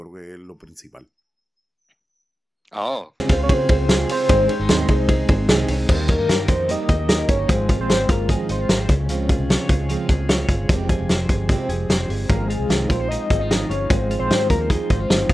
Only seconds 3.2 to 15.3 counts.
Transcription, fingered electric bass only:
3.29 3.46 C#2 loud
3.49 3.66 C#3 loud
3.70 4.03 C#2 loud
4.29 4.46 G#1 loud
4.60 4.68 G#1 loud
4.70 4.86 D#2 loud
4.89 5.23 C2 medium
5.29 5.46 G#1 loud
5.49 5.66 C2 medium
5.69 5.86 C2 medium
5.89 6.15 D#2 loud
6.19 6.27 G2 medium
6.29 6.46 G2 medium
6.49 6.74 F2 medium
6.89 7.23 D#2 medium
7.29 7.46 G1 medium
7.50 7.75 G#1 loud
7.79 7.88 A#1 medium
7.90 8.07 G#1 medium
8.09 8.35 G1 medium
8.49 8.66 G#1 medium
8.69 8.86 G#1 medium
8.89 9.32 C#2 loud
9.39 9.56 C2 medium
9.70 9.95 C#2 medium
10.09 10.43 C#2 loud
10.49 10.66 G1 medium
10.69 10.95 F1 loud
11.00 11.08 F1 medium
11.10 11.27 F1 medium
11.30 11.55 G1 medium
11.69 11.86 F1 medium
11.89 12.06 F1 medium
12.09 12.26 G1 medium
12.30 12.55 G#1 loud
12.59 12.68 C2 medium
12.69 12.86 C2 medium
12.90 13.16 A#1 medium
13.31 13.64 G#1 medium
13.70 13.87 G1 medium
13.90 14.16 G#1 loud
14.20 14.28 A#1 medium
14.30 14.47 G#2 medium
14.50 14.76 D#2 medium
14.90 15.07 G#1 loud
15.10 15.27 G1 medium
15.30 15.34 G#1 medium

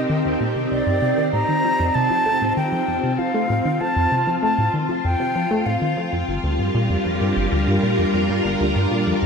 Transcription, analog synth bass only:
0.09 0.24 D#3 loud
0.25 0.36 D#2 medium
0.40 0.55 A#2 medium
0.56 0.67 C3 medium
0.71 0.82 C2 medium
0.86 1.01 G2 medium
1.02 1.13 C3 medium
1.18 1.32 D#3 loud
1.33 1.44 A2 medium
1.48 1.63 D#3 medium
1.64 1.75 F3 medium
1.79 1.91 F2 medium
1.95 2.10 C3 medium
2.10 2.22 F3 medium
2.26 2.41 A3 medium
2.41 2.53 A2 medium
2.57 2.72 D#3 medium
2.72 2.83 F3 medium
2.88 2.99 F2 medium
3.03 3.18 C3 medium
3.19 3.30 F3 medium
3.34 3.49 A3 loud
3.50 3.61 A2 medium
3.65 3.80 D#3 medium
3.81 3.92 F3 medium
3.96 4.07 F2 medium
4.12 4.26 C3 medium
4.27 4.38 F3 medium
4.42 4.57 A3 loud
4.58 4.69 A2 medium
4.73 4.88 D#3 medium
4.89 5.00 F3 medium
5.04 5.15 F2 medium
5.20 5.34 C3 medium
5.35 5.46 F3 medium
5.51 5.65 A3 loud
5.66 5.77 A2 medium
5.81 5.96 D#3 medium
5.97 6.08 F3 medium
6.12 6.24 F2 medium
6.28 6.39 G1 medium
6.43 6.58 D2 medium
6.59 6.70 G2 medium
6.74 6.89 A#2 loud
6.90 6.97 F2 medium
7.05 7.20 F2 medium
7.21 7.32 G2 medium
7.36 7.47 G1 medium
7.52 7.66 D2 medium
7.67 7.78 G2 medium
7.83 7.97 A#2 loud
7.98 8.05 F2 medium
8.14 8.28 F2 medium
8.29 8.40 G2 medium
8.45 8.56 G1 medium
8.60 8.75 D2 medium
8.76 8.87 G2 medium
8.91 9.06 A#2 loud
9.06 9.13 F2 medium
9.22 9.25 F2 medium

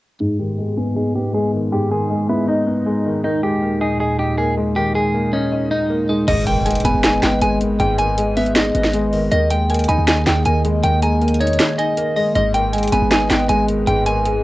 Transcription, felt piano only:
0.20 1.15 G#2 medium
0.39 1.34 D#3 medium
0.58 1.33 G#3 medium
0.77 1.14 B3 medium
0.96 1.91 D#4 medium
1.15 2.10 B3 medium
1.34 2.09 G#3 medium
1.53 1.90 D#3 medium
1.72 2.67 G#2 medium
1.91 2.86 D#3 medium
2.10 2.85 G#3 medium
2.29 2.66 B3 medium
2.48 3.24 D#4 medium
2.67 3.24 B3 medium
2.86 3.24 G#3 medium
3.05 3.23 D#3 medium
3.24 4.19 D#3 medium
3.43 4.38 G#3 medium
3.62 4.36 A#3 medium
3.81 4.18 D#4 medium
4.00 4.95 D#5 medium
4.19 5.14 D#4 medium
4.38 5.12 A#3 medium
4.57 4.93 G#3 medium
4.76 5.71 D#3 medium
4.95 5.90 G#3 medium
5.14 5.88 A#3 medium
5.33 5.70 D#4 medium
5.52 6.28 D#5 medium
5.71 6.28 D#4 medium
5.90 6.28 A#3 loud
6.09 6.28 G#3 medium
6.28 7.23 G#2 medium
6.47 7.42 D#3 medium
6.66 7.40 G#3 medium
6.85 7.21 B3 medium
7.04 7.99 D#4 medium
7.23 8.18 B3 medium
7.42 8.16 G#3 loud
7.61 7.97 D#3 medium
7.80 8.75 G#2 loud
7.99 8.94 D#3 medium
8.18 8.92 G#3 medium
8.37 8.73 B3 loud
8.56 9.32 D#4 medium
8.75 9.32 B3 medium
8.94 9.32 G#3 medium
9.13 9.30 D#3 medium
9.32 10.27 D#3 loud
9.51 10.46 G#3 medium
9.70 10.44 A#3 medium
9.89 10.25 D#4 loud
10.08 11.03 D#5 medium
10.27 11.22 D#4 medium
10.46 11.20 A#3 loud
10.65 11.01 G#3 medium
10.83 11.78 D#3 loud
11.02 11.97 G#3 medium
11.21 11.96 A#3 medium
11.40 11.77 D#4 loud
11.59 12.35 D#5 medium
11.79 12.35 D#4 medium
11.97 12.35 A#3 loud
12.17 12.36 G#3 medium
12.35 13.30 G#2 medium
12.54 13.49 D#3 medium
12.74 13.48 G#3 medium
12.93 13.29 B3 medium
13.12 14.06 D#4 medium
13.30 14.25 B3 medium
13.49 14.24 G#3 loud
13.68 14.05 D#3 medium
13.87 14.44 G#2 medium
14.06 14.44 D#3 medium
14.25 14.44 G#3 medium

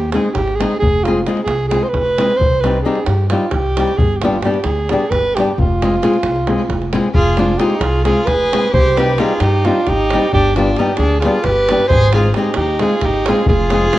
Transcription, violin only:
7.15 7.40 F4 loud
7.39 7.61 D4 medium
7.60 7.83 D#4 medium
7.81 8.05 F4 medium
8.06 8.29 F4 medium
8.28 8.73 G#4 medium
8.74 8.96 G4 loud
8.96 9.20 G4 medium
9.18 9.42 F4 medium
9.40 9.67 D#4 medium
9.66 9.90 D4 medium
9.88 10.34 D#4 medium
10.34 10.55 D4 loud
10.56 10.80 D4 medium
10.78 10.98 D#4 medium
10.98 11.21 D4 medium
11.22 11.46 F4 medium
11.44 11.90 G4 medium
11.90 12.12 G#4 medium
12.14 12.34 F4 medium
12.36 12.55 D#4 medium
12.58 12.84 D#4 medium
12.83 13.06 F4 medium
13.05 13.29 D#4 medium
13.28 13.49 F4 medium
13.50 13.98 F4 medium

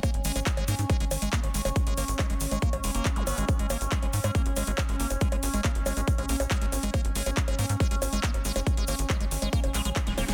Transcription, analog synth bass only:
0.14 0.21 G#1 medium
0.25 0.31 G#1 loud
0.36 0.42 G#1 medium
0.57 0.64 G#1 medium
0.68 0.74 G#2 loud
0.79 0.85 G#2 medium
1.00 1.07 G#1 medium
1.11 1.18 G#1 loud
1.22 1.28 G#1 medium
1.44 1.50 G#1 medium
1.54 1.61 G#1 loud
1.65 1.72 F#1 medium
1.87 1.93 G#1 medium
1.98 2.04 G#1 loud
2.08 2.15 G#1 medium
2.30 2.36 G#1 medium
2.41 2.47 G#1 loud
2.51 2.58 G#1 medium
2.73 2.80 A#1 medium
2.84 2.90 F#1 loud
2.95 3.01 F#1 loud
3.16 3.23 G#1 medium
3.27 3.33 G#1 loud
3.38 3.44 G#1 medium
3.59 3.66 G#1 medium
3.70 3.77 G#1 loud
3.81 3.87 G#1 medium
4.03 4.09 G#1 medium
4.13 4.20 G#2 loud
4.24 4.31 G#2 medium
4.46 4.52 G#1 medium
4.57 4.63 G#1 loud
4.67 4.74 G#1 loud
4.89 4.95 G#1 medium
5.00 5.06 G#1 loud
5.10 5.17 F#1 medium
5.32 5.39 G#1 medium
5.43 5.49 G#1 loud
5.54 5.60 G#1 medium
5.75 5.82 G#1 medium
5.86 5.92 G#1 loud
5.97 6.03 G#1 medium
6.18 6.25 A#1 medium
6.29 6.36 A#1 loud
6.40 6.46 A#1 loud
6.62 6.68 G#1 medium
6.72 6.79 G#1 loud
6.83 6.90 G#1 medium
7.05 7.11 G#1 medium
7.16 7.22 G#1 loud
7.26 7.33 G#1 medium
7.48 7.54 G#1 medium
7.59 7.65 G#2 loud
7.69 7.76 G#2 medium
7.91 7.98 G#1 medium
8.02 8.08 G#1 loud
8.13 8.19 G#1 loud
8.34 8.41 G#1 medium
8.45 8.52 G#1 loud
8.56 8.62 F#1 medium
8.77 8.84 G#1 medium
8.88 8.95 G#1 loud
8.99 9.05 G#1 medium
9.21 9.27 G#1 medium
9.31 9.38 G#1 loud
9.42 9.49 G#1 medium
9.64 9.70 F#1 medium
9.74 9.81 A#1 loud
9.85 9.92 A#1 loud
10.07 10.13 D#1 medium
10.18 10.24 D#1 loud
10.28 10.33 D#1 medium

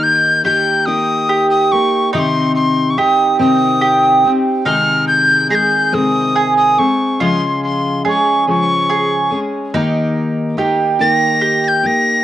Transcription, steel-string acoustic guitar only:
0.00 0.43 D#3 medium
0.00 0.43 A#3 medium
0.00 0.45 D#4 medium
0.00 0.46 G4 medium
0.44 0.87 D#3 medium
0.44 0.87 A#3 medium
0.44 0.86 D#4 medium
0.44 0.86 G4 medium
0.87 1.72 D#3 medium
0.87 1.72 A#3 medium
0.87 1.73 D#4 medium
0.87 1.71 G4 medium
1.72 2.14 A#3 soft
1.72 2.13 D#4 medium
1.72 2.14 G4 medium
2.14 2.98 C3 medium
2.14 2.96 D#3 medium
2.14 2.97 C4 medium
2.14 2.98 D#4 medium
2.14 2.98 G4 medium
2.97 3.38 D#3 medium
2.97 3.38 C4 medium
2.97 3.38 D#4 medium
2.97 3.38 G4 medium
3.39 4.25 C3 medium
3.39 4.24 D#3 medium
3.39 4.24 C4 medium
3.39 4.24 D#4 medium
3.39 4.23 G4 medium
4.24 4.65 C4 soft
4.24 4.66 D#4 soft
4.24 4.66 G4 medium
4.65 5.51 C3 medium
4.65 5.49 D#3 medium
4.65 5.50 G#3 medium
4.65 5.50 C4 medium
4.65 5.52 G#4 medium
5.50 5.92 D#3 medium
5.50 5.92 G#3 medium
5.50 5.92 C4 medium
5.50 5.91 G#4 medium
5.92 6.78 C3 medium
5.92 6.78 D#3 medium
5.92 6.78 G#3 medium
5.92 6.78 C4 medium
5.92 6.76 G#4 medium
6.78 7.19 G#3 soft
6.78 7.21 C4 medium
6.78 7.20 G#4 medium
7.20 8.05 C#3 medium
7.20 8.03 F3 medium
7.20 8.04 G#3 medium
7.20 8.05 C#4 medium
7.20 8.05 G#4 medium
8.04 8.47 F3 medium
8.04 8.47 G#3 medium
8.04 8.47 C#4 medium
8.04 8.46 G#4 medium
8.47 9.32 C#3 medium
8.47 9.32 F3 medium
8.47 9.32 G#3 medium
8.47 9.31 C#4 medium
8.47 9.29 G#4 medium
9.31 9.73 G#3 soft
9.31 9.74 C#4 medium
9.31 9.73 G#4 medium
9.74 10.56 D#3 medium
9.74 10.56 A#3 loud
9.74 10.58 D#4 loud
9.74 10.58 G4 loud
10.57 10.99 D#3 medium
10.57 10.99 A#3 medium
10.57 10.99 D#4 medium
10.57 10.98 G4 medium
10.99 11.85 D#3 medium
10.99 11.85 A#3 medium
10.99 11.84 D#4 medium
10.99 11.82 G4 medium
11.83 12.24 A#3 medium
11.83 12.24 D#4 medium
11.83 12.24 G4 medium

